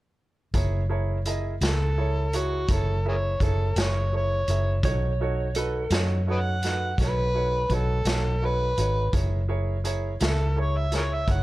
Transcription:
0.54 fingered electric bass F#1, upright piano E4 G#4 A#4 C#5, kick, closed hi-hat
0.89 upright piano E4 G#4 A#4 C#5
1.25 upright piano E4 G#4 A#4 D#5, closed hi-hat
1.61 fingered electric bass C#2, upright piano E4 G#4 A#4 E5, harmonica A4, snare, closed hi-hat
1.98 upright piano E4 G#4 A#4 C#5
2.33 upright piano E4 G#4 A#4 C#5, harmonica F#4, closed hi-hat
2.68 fingered electric bass F#1, upright piano E4 G#4 A#4 C#5, harmonica A4, kick, closed hi-hat
3.05 upright piano E4 G#4 A#4 E5, harmonica G#4 A#4 C#5
3.40 fingered electric bass F#1, upright piano E4 G#4 A#4 C#5, harmonica A4, kick, closed hi-hat
3.76 fingered electric bass F#1, upright piano E4 G#4 A#4 C#5, snare, closed hi-hat
3.80 harmonica C#5
4.13 upright piano E4 G#4 A#4 C#5, harmonica C#5
4.48 fingered electric bass F#1, upright piano E4 G#4 A#4 E5, closed hi-hat
4.83 fingered electric bass B1, upright piano D#4 F#4 A4 C#5, electric slide guitar C#5, kick, closed hi-hat
5.21 upright piano D#4 F#4 A4 C#5
5.55 upright piano D#4 F#4 A4 B4, electric slide guitar A4, closed hi-hat
5.90 fingered electric bass F#2, upright piano D#4 F#4 A4 C#5, snare, closed hi-hat
6.27 upright piano D#4 F#4 A4 C#5, harmonica B4 D#5 F#5
6.63 upright piano D#4 F#4 A4 B4, snare, closed hi-hat
6.98 fingered electric bass B1, upright piano D#4 F#4 A4 C#5, kick, snare, closed hi-hat
7.04 harmonica B4
7.34 upright piano D#4 F#4 A4 C#5
7.69 fingered electric bass B1, upright piano D#4 F#4 A4 C#5, kick, closed hi-hat
7.74 harmonica A4
8.05 fingered electric bass B1, upright piano D#4 F#4 A4 C#5, snare, closed hi-hat
8.42 upright piano D#4 F#4 A4 C#5, harmonica B4
8.78 fingered electric bass G#1, upright piano D#4 F#4 A4 C#5, closed hi-hat
9.13 fingered electric bass F#1, upright piano E4 G#4 A#4 C#5, kick, closed hi-hat
9.48 upright piano E4 G#4 A#4 C#5
9.84 upright piano E4 G#4 A#4 C#5, closed hi-hat
10.20 fingered electric bass C#2, upright piano E4 G#4 A#4 E5, snare, closed hi-hat
10.25 harmonica A4
10.56 upright piano E4 G#4 A#4 C#5
10.61 harmonica C#5
10.77 harmonica E5
10.92 upright piano E4 G#4 A#4 C#5, harmonica G#4 A#4 C#5, snare, closed hi-hat
11.14 harmonica E5
11.28 fingered electric bass F#1, upright piano E4 G#4 A#4 C#5, harmonica F#5, kick, closed hi-hat

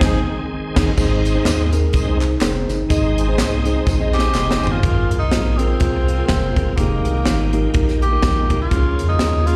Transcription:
Already playing: tonewheel organ D#3 G#3 C4 G#4, horn section C4 D#4 G#4
0.01 analog synth bass G#1, tine electric piano C4 D#4 G#4 C5, kick, snare, crash
0.76 analog synth bass G#1, tine electric piano C4 D#4 G#4, kick, snare, crash
0.97 analog synth bass G#1, tine electric piano G#2 C4 D#4 G#4 C5, french horn section D#3 G#3 C4 D#4, tonewheel organ G#3 C4 D#4, kick, crash, tambourine
1.25 closed hi-hat, tambourine
1.35 tine electric piano C4 D#4 G#4 C5
1.45 analog synth bass D#2, snare, clap, closed hi-hat, tambourine
1.72 tine electric piano C4 D#4 G#4 A#4, closed hi-hat, tambourine
1.93 analog synth bass C2, tonewheel organ G#3 C4 D#4, kick, closed hi-hat, tambourine
2.07 tine electric piano C4 D#4 G#4 C5
2.21 clap, closed hi-hat, tambourine
2.41 analog synth bass F1, tine electric piano C4 D#4 G#4 A#4, snare, clap, closed hi-hat, tambourine
2.48 tine electric piano C5
2.69 analog synth bass G1, snare, closed hi-hat, tambourine
2.89 analog synth bass G#1, tine electric piano G#2 C4 D#4 G#4 D#5, tonewheel organ G#3 C4 D#4, kick, closed hi-hat, tambourine
3.18 closed hi-hat, tambourine
3.28 tine electric piano C4 D#4 G#4 C5
3.38 analog synth bass C2, snare, clap, closed hi-hat, tambourine
3.65 tine electric piano C4 D#4 G#4 C5, closed hi-hat, tambourine
3.86 analog synth bass A#1, kick, snare, tambourine
4.00 tine electric piano C4 D#4 G#4 D#5
4.14 tenor saxophone G4, tine electric piano C5 G#5, clap, tambourine
4.19 snare
4.34 analog synth bass F1, tine electric piano D#5 C6, snare, clap, tambourine
4.51 snare
4.62 analog synth bass G1, tine electric piano C5 G#5, tambourine
4.67 tenor saxophone F4, floor tom
4.83 analog synth bass G#1, tine electric piano G#2 C4 F4 G#4 A#4, tonewheel organ F3 A#3 C4 G#4, french horn section G#3 A#3 C4 F4, kick, closed hi-hat
5.10 analog synth bass C2, closed hi-hat
5.19 tenor saxophone D#4
5.32 analog synth bass A#1, tine electric piano C4 F4 G#4 C5, snare, closed hi-hat
5.57 tenor saxophone C4, tine electric piano C4 F4 G#4 A#4, closed hi-hat
5.80 analog synth bass C2, tine electric piano C4 F4 G#4 C5, kick, closed hi-hat
6.08 closed hi-hat
6.18 tine electric piano C4 F4 G#4 A#4
6.27 analog synth bass F1, tenor saxophone C4, kick, snare, closed hi-hat
6.56 analog synth bass G1, tine electric piano C4 F4 G#4 A#4, kick, closed hi-hat
6.77 analog synth bass F1, tonewheel organ D#3 G3 A#3 G5, tenor saxophone A#3, tine electric piano A#3 D#4 G4 G#4, french horn section D#4 F4, kick, closed hi-hat
6.83 tonewheel organ G#3
7.04 analog synth bass C2, closed hi-hat
7.26 analog synth bass G#1, tine electric piano A#3 D#4 G4 A#4, snare, closed hi-hat
7.53 tine electric piano A#3 D#4 G4 A#4, closed hi-hat
7.74 analog synth bass A#1, tine electric piano A#3 D#4 G4 A#4, kick, closed hi-hat
7.88 snare
8.02 tenor saxophone G4, closed hi-hat
8.12 tine electric piano A#3 D#4 G4 A#4
8.23 analog synth bass A#1, kick, snare, closed hi-hat
8.50 analog synth bass C2, tine electric piano A#3 D#4 G4 A#4, kick, closed hi-hat
8.62 tenor saxophone F4
8.71 analog synth bass C#2, tine electric piano C#3 A#3 C#4 E4 G#4, tonewheel organ F3 A#3 C#4 G#4, french horn section C#4 F4, kick, closed hi-hat
8.77 tine electric piano F4
8.98 analog synth bass F2, closed hi-hat
9.09 tenor saxophone D#4
9.19 analog synth bass D#2, tine electric piano A#3 C#4 F4 G#4, snare, closed hi-hat
9.46 tine electric piano A#3 C#4 F4 G#4, tenor saxophone F4, closed hi-hat

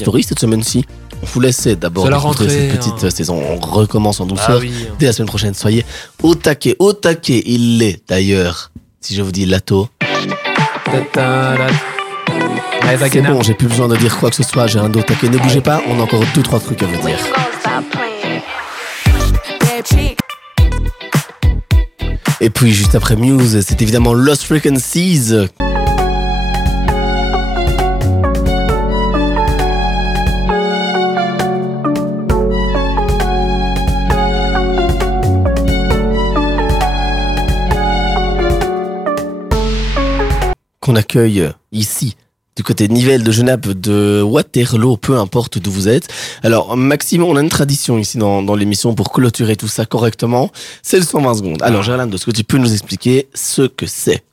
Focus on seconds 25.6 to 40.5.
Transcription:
Already playing: 808-style bass F#1, tine electric piano F#3 F#4 A4 C#5, ambient pad F#3 A3 C#4, synth pluck C#4 C#5, violin section A5
25.75 synth pluck G#4 G#5, violin section G#5, cajon slap
25.87 808-style bass F#1, cajon bass
25.98 synth pluck F#4 F#5, cajon slap
26.21 cajon slap
26.43 cajon slap
26.54 cajon slap
26.66 808-style bass F#1, cajon bass
26.77 cajon slap
26.85 808-style bass F#1, tine electric piano F#3 F#4, synth pluck G#4 G#5, violin section F#5, cajon bass
26.89 tine electric piano A3 C#5
27.33 synth pluck F#4 F#5, cajon slap
27.45 808-style bass F1
27.56 808-style bass F#1, synth pluck F4 F5, violin section F5, cajon slap
27.67 808-style bass F#1, cajon bass
27.78 synth pluck F#4 F#5, cajon slap
28.01 808-style bass F#2, cajon bass
28.24 808-style bass A1, synth pluck C#4 C#5, cajon slap
28.35 cajon slap
28.45 808-style bass F#1, tine electric piano F#3 F#4 A4 C#5, violin section F#5, cajon bass
28.66 808-style bass F#1, brass ensemble A2 D3 F#3, tine electric piano F#3 F#4, synth pluck A3 A4, ambient pad D4, cajon bass
28.70 tine electric piano A4 D5
28.91 violin section B5, cajon slap
29.14 synth pluck D4 D5, violin section A5, cajon slap
29.36 synth pluck A4 A5, violin section G#5, cajon slap
29.48 808-style bass F#1, cajon bass
29.59 synth pluck F#4 F#5, cajon slap
29.81 cajon slap
30.04 cajon slap
30.15 cajon slap
30.27 808-style bass F#1, cajon bass
30.46 ambient pad C#3, tine electric piano F#3 F#4, synth pluck G#4 G#5, violin section F#5, cajon slap
30.50 tine electric piano A3 D5
30.94 synth pluck F#4 F#5, cajon slap
31.17 synth pluck F4 F5, violin section D5, cajon slap
31.39 synth pluck F#4 F#5, cajon slap
31.54 cajon slap
31.62 cajon slap
31.84 synth pluck D4 D5, cajon slap
31.96 cajon slap
32.07 cajon slap
32.27 808-style bass F#1, brass ensemble A2 C#3 F#3, tine electric piano F#3 F#4, synth pluck A3 A4, ambient pad C#4, cajon bass
32.31 tine electric piano A4 C#5
32.52 violin section B5, cajon slap
32.75 synth pluck C#4 C#5, violin section A5, cajon slap
32.97 synth pluck G#4 G#5, violin section G#5, cajon slap
33.09 808-style bass F#1, cajon bass
33.20 synth pluck F#4 F#5, cajon slap
33.42 cajon slap
33.65 cajon slap
33.76 cajon slap
33.87 808-style bass F#1, cajon bass
34.07 808-style bass F#1, tine electric piano F#3 F#4, synth pluck G#4 G#5, violin section F#5, cajon bass
34.11 tine electric piano A3 C#5
34.55 synth pluck F#4 F#5, cajon slap
34.66 808-style bass F1
34.78 808-style bass F#1, synth pluck F4 F5, violin section F5, cajon slap
34.89 808-style bass F#1, cajon bass
35.00 synth pluck F#4 F#5, cajon slap
35.23 808-style bass F#2, cajon bass
35.45 808-style bass A1, synth pluck C#4 C#5, cajon slap
35.57 cajon slap
35.66 808-style bass F#1, tine electric piano F#3 F#4 A4 C#5, violin section F#5, cajon bass
35.87 808-style bass F#1, brass ensemble A2 D3 F#3, tine electric piano F#3 F#4, ambient pad F#3 A3 D4, synth pluck A3 A4, cajon bass
35.91 tine electric piano A4 D5
36.13 violin section B5, cajon slap
36.36 synth pluck D4 D5, violin section A5, cajon slap
36.58 synth pluck A4 A5, violin section G#5, cajon slap
36.69 808-style bass F#1, cajon bass
36.81 synth pluck F#4 F#5, cajon slap
37.03 cajon slap
37.26 cajon slap
37.37 cajon slap
37.48 808-style bass F#1, cajon bass
37.68 808-style bass F#1, tine electric piano F#3 F#4, ambient pad G#4, synth pluck G#4 G#5, violin section F#5, cajon bass
37.72 tine electric piano A3 D5
38.16 synth pluck F#4 F#5, cajon slap
38.39 synth pluck F4 F5, violin section D5, cajon slap
38.50 808-style bass F#1, cajon bass
38.61 synth pluck F#4 F#5, cajon slap
38.69 cajon slap
38.76 cajon slap
38.84 cajon slap
39.06 synth pluck D4 D5, cajon slap
39.17 cajon slap
39.29 cajon slap
39.51 808-style bass F#1, synth pluck A3 A4, cajon bass, downlifter
39.74 cajon slap
39.96 synth pluck C#4 C#5, cajon slap
40.19 synth pluck G#4 G#5, cajon slap
40.30 808-style bass F#1, cajon bass
40.42 synth pluck F#4 F#5, cajon slap

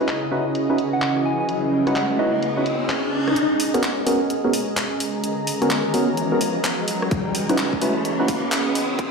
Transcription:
Already playing: analog synth pad C#3 E4 F#4 G#4 B4 D#5, ambient pad C#4 G#4 D#5 A#5, riser
0.08 clap, closed hi-hat
0.32 synth stab C#4 D#4 E4 F#4 B4
0.55 closed hi-hat
0.70 synth stab C#4 D#4 E4 F#4 B4
0.78 closed hi-hat
0.93 soft synth lead F#5
1.02 clap, closed hi-hat
1.17 cross-stick
1.25 soft synth lead G#5
1.40 soft synth lead G#5
1.49 closed hi-hat
1.87 synth stab C#4 D#4 E4 F#4 B4, soft synth lead F#5, cross-stick, closed hi-hat
1.96 soft synth lead F#5, clap, closed hi-hat
2.19 synth stab C#4 D#4 E4 F#4 B4, soft synth lead D#5
2.34 soft synth lead D#5
2.43 closed hi-hat
2.57 synth stab C#4 D#4 E4 F#4 B4
2.66 closed hi-hat
2.89 cross-stick, clap, closed hi-hat
3.28 cross-stick, closed hi-hat
3.36 analog synth pad G#3 C#4 F#4 A#4 B4 D#5, closed hi-hat, riser
3.60 open hi-hat
3.74 synth stab B3 C#4 F#4 G#4 A#4, cross-stick, closed hi-hat
3.83 clap, closed hi-hat
4.06 synth stab B3 C#4 F#4 G#4 A#4, open hi-hat
4.30 closed hi-hat
4.44 synth stab B3 C#4 F#4 G#4 A#4
4.50 ambient pad A#5, open hi-hat
4.77 clap, closed hi-hat
5.00 open hi-hat
5.24 closed hi-hat
5.47 open hi-hat
5.62 synth stab B3 C#4 F#4 G#4 A#4, cross-stick, closed hi-hat
5.71 clap, closed hi-hat
5.94 synth stab B3 C#4 F#4 G#4 A#4, open hi-hat
6.17 closed hi-hat
6.32 synth stab B3 C#4 F#4 G#4 A#4
6.41 open hi-hat
6.64 cross-stick, clap, closed hi-hat
6.88 open hi-hat
7.02 cross-stick
7.11 analog synth pad C#3 E3 G#4, ambient pad C#4, kick, closed hi-hat
7.35 open hi-hat
7.49 synth stab C#4 D#4 E4 F#4 B4, cross-stick, closed hi-hat
7.58 clap, closed hi-hat
7.73 ambient pad G#4, kick
7.81 synth stab C#4 D#4 E4 F#4 B4, open hi-hat
8.05 closed hi-hat
8.20 synth stab C#4 D#4 E4 F#4 B4
8.28 kick, open hi-hat
8.52 clap, closed hi-hat
8.75 open hi-hat
8.99 analog synth pad C#5, kick, closed hi-hat

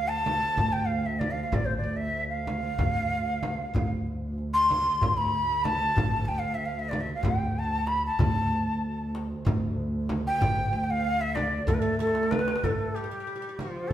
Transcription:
Already playing: upright bass D2, double bass D2
0.08 ney A5
0.26 darbuka tek, frame drum
0.57 upright bass D2, frame drum, darbuka dum
0.72 ney G5
0.85 ney F5
0.90 darbuka ka
1.06 ney E5
1.19 ney D5, frame drum
1.31 ney F5
1.43 ney F5
1.52 upright bass A1, ney D5, frame drum, darbuka dum
1.65 ney C5
1.77 ney D5
1.83 upright bass D2, darbuka ka
1.97 ney E5
2.29 ney F5
2.47 darbuka tek, frame drum
2.78 upright bass D2, frame drum, darbuka dum
3.43 darbuka tek, frame drum
3.73 upright bass D2, double bass D2, darbuka dum, frame drum
4.07 darbuka ka
4.38 darbuka ka
4.54 ney C6
4.70 darbuka tek, frame drum
5.01 upright bass D2, darbuka dum, frame drum
5.17 ney B5
5.34 darbuka ka
5.64 ney A5, darbuka tek, frame drum
5.96 upright bass A1, darbuka dum, frame drum
6.25 upright bass D2, ney G5 A5, darbuka ka
6.39 ney F5
6.55 ney E5
6.61 darbuka ka
6.65 ney F5
6.79 ney E5
6.89 ney D5, darbuka tek
6.93 frame drum
7.01 ney E5
7.14 ney F5
7.23 upright bass D2, ney G5, darbuka dum, frame drum
7.56 ney A5, darbuka ka
7.87 ney B5, darbuka tek
8.06 ney A5
8.18 double bass D2, upright bass D2, darbuka dum, frame drum
8.51 darbuka ka
8.83 darbuka ka
9.15 darbuka tek
9.45 upright bass D2, darbuka dum, frame drum
9.79 darbuka ka
10.09 darbuka tek, frame drum
10.27 ney G5
10.40 upright bass A1, darbuka dum, frame drum
10.73 upright bass D2, darbuka ka
10.84 ney G5
10.91 ney F5
11.05 darbuka ka
11.21 ney E5
11.35 ney D5, darbuka tek, frame drum
11.67 upright bass D2, oud A3, ney A4, darbuka dum, frame drum
11.74 ney B4
11.80 oud A3, ney A4
11.99 oud A3, ney A4, darbuka tek
12.07 darbuka ka
12.15 darbuka tek
12.23 darbuka ka
12.31 ney B4, darbuka tek, frame drum
12.39 darbuka ka
12.48 darbuka tek
12.56 darbuka ka
12.64 oud A3, ney A4, frame drum, darbuka dum
12.95 oud G3, ney G4
13.04 oud G3
13.11 oud G3
13.20 oud G3
13.27 oud G3, darbuka ka
13.36 oud G3
13.42 oud G3
13.49 oud G3
13.58 oud F3, ney F4, darbuka tek, frame drum
13.88 ney A4

